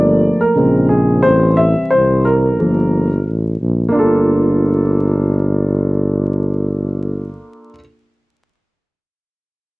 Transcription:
Already playing: G1 F3 A3 A#3 D5
0.41 A#4
0.56 A#1 C#3 G#3 C4
0.89 G#4
1.23 A1 E3 G3 C4 C5
1.57 E5
1.78 C2
1.91 C2 C5
2.25 A#4
2.59 G1 F3 A#3 A4
3.27 A1
3.61 A#1
3.89 A#3 D4
3.94 G1 F4
3.99 A4

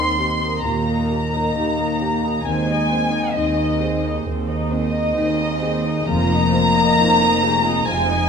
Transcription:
Already playing: D#2 D#3 A#3 C4 D#4 A#4 D#5 G5 A#5 C6
0.19 A#3 G4 G5
0.42 D#4 A#4
0.64 D#2 A#2 A#3 G4 A#5
0.88 D#4 A#4
1.10 A#3 G4 A#4
1.33 D#4 A#4 D#5
1.55 D#2 A#3 D#4 G4 G5
1.78 D#4 A#4 A#5
2.01 A#3 G4 G5
2.24 D#4 A#4
2.45 D#2 D#3 G#3 C4 C5 G#5
2.69 D#4 D#5
2.91 C4 C5
3.13 D#4 D#5
3.35 D#2 D#3 C4 D#4 C5 D#5 G#5
3.59 D#4 D#5 C6
3.81 C4 G#4 C5 G#5
4.03 D#4 C5 D#5
4.25 D#2 D#3 C4 C5
4.48 D#4 D#5
4.70 D#3 C4 C5 D#5
4.93 D#4 D#5
5.16 D#2 C4 D#4 C5 G#5
5.39 D#4 D#5 C6
5.62 C4 G#4 C5 G#5
5.85 D#4 C5 D#5
6.08 F1 F2 F3 A#3 F4 C5 A#5
6.32 D#4 D#5
6.54 C4 F4 C5
6.77 D#4 D#5
6.99 F1 F2 D#4 F4 C5 G#5
7.22 D#4 D#5
7.43 F4 G#4 C5 G#5
7.66 D#4 C5 D#5
7.88 F1 F2 C3 G#3 C4 F4 C5 G#5
8.10 D#4 D#5

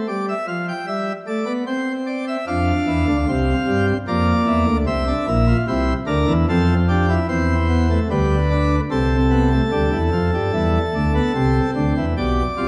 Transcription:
0.08 G3 D5
0.29 E5
0.48 F3 F5
0.68 G5
0.87 G3 E5
1.27 A3 D5
1.46 B3
1.67 C4 C5
2.07 D5
2.28 E5
2.47 F2 F3 D4 F5
2.87 E2 E3
3.08 D2 D3
3.28 C2 C3 C4
3.67 G2 G3
4.08 F2 F3 A#3 D5
4.47 E2 E3
4.67 D2 D3
4.86 C2 C3 C4 E5
5.08 D4
5.28 A#1 A#2 E4
5.47 F4
5.68 C2 C3 E4 C5
6.07 D2 D3 D4 A#4
6.28 E2 E3
6.49 F2 F3 C4 A4
6.89 D4 G4
7.09 E4
7.28 E2 E3 C4 C5
7.69 B3
7.90 A3
8.10 D2 D3 G3 B4
8.51 D4
8.91 C2 C3 C4 A4
9.31 B3
9.52 A3
9.72 D2 D3 G3
9.92 E2 E3
10.13 F2 F3
10.34 G2 G3
10.53 E2 E3 G3
10.94 D2 D3 A3
11.15 B3
11.35 C2 C3 C4
11.76 D2 D3
11.97 E2 E3
12.17 B1 B2 G4 D5
12.57 C2 C3 F4

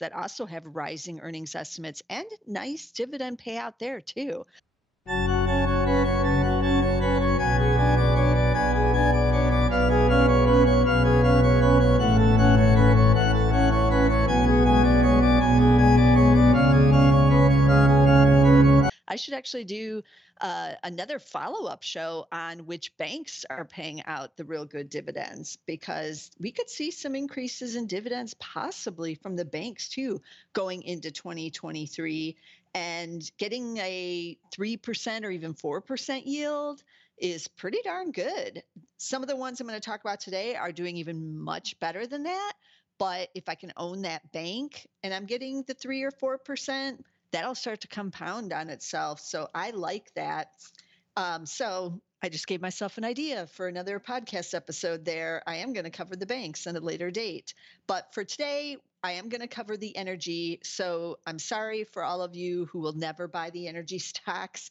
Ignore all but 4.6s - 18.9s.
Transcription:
5.08 F#1 F#2 A5
5.27 F#4
5.47 C#4 A5
5.66 C#5
5.86 C#4 B4
6.04 C#5
6.24 C#3 A5
6.43 F#4
6.63 C#4 A5
6.81 C#5
7.01 C#4 B4
7.21 C#5
7.39 B1 B2 G#5
7.59 G#4
7.77 D4 G#5
7.97 D5
8.16 D4 C#5
8.35 D5
8.54 B1 B2 G#5
8.75 G#4
8.94 D4 G#5
9.13 D5
9.32 D4 C#5
9.51 D5
9.71 B1 B2 F5
9.90 G#4
10.09 C#4 F5
10.28 C#5
10.47 C#4 B4
10.66 C#5
10.86 B1 B2 F5
11.05 G#4
11.23 C#4 F5
11.43 C#5
11.61 C#4 B4
11.80 C#5
11.99 A1 A2 F#5
12.18 A4
12.38 C#4 F#5
12.57 C#5
12.76 C#4 B4
12.96 C#5
13.14 A1 A2 F#5
13.34 A4
13.52 C#4 F#5
13.72 C#5
13.91 C#4 B4
14.09 C#5
14.28 B1 B2 G#5
14.46 G#4
14.65 G#3 G#5
14.84 D5
15.03 G#3 C#5
15.22 D5
15.40 B1 B2 G#5
15.60 G#4
15.78 G#3 G#5
15.97 D5
16.15 G#3 C#5
16.35 D5
16.54 C#2 C#3 F5
16.73 G#4
16.92 C#4 F5
17.11 C#5
17.30 C#4 B4
17.49 C#5
17.68 G#3 F5
17.87 G#4
18.06 C#4 F5
18.24 C#5
18.44 C#4 B4
18.63 C#5
18.83 F#1 F#2 F#5

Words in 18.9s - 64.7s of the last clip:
I should actually do uh, another follow up show on which banks are paying out the real good dividends because we could see some increases in dividends possibly from the banks too going into 2023 and getting a 3% or even 4% yield is pretty darn good. Some of the ones I'm going to talk about today are doing even much better than that. But if I can own that bank and I'm getting the 3 or 4%, that'll start to compound on itself. So I like that. Um, so I just gave myself an idea for another podcast episode there. I am going to cover the banks at a later date. But for today, I am going to cover the energy. So I'm sorry for all of you who will never buy the energy stocks.